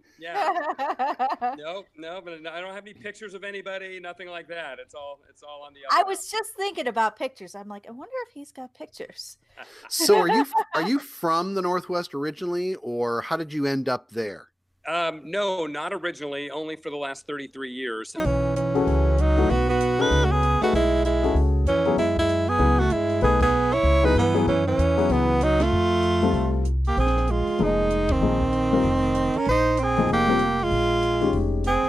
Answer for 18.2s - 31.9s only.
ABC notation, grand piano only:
X:1
M:4/4
L:1/8
Q:"Swing" 1/4=192
K:F#dor
V:1 name="Grand piano"
z3 [CFGA]3 z [E,A,DF] | z3 [CFGA]3 z [A,DGB] | z3 [CFGA]3 z [F,B,EG] | z4 [F,B,EG] z3 |
[A,DGB] z4 [F,B,EG] z [F,B,EG] | z3 [F,B,EG]3 z2 | z3 [=G,=C=FA]3 z2 | [K:Bbdor] z4 [F,B,EA]3 z |
[F,B,EA] z2 [G,CFB] z4 | z3 [F,B,EA]2 [G,CFB] z2 | z3 [E,A,DG]3 z2 |]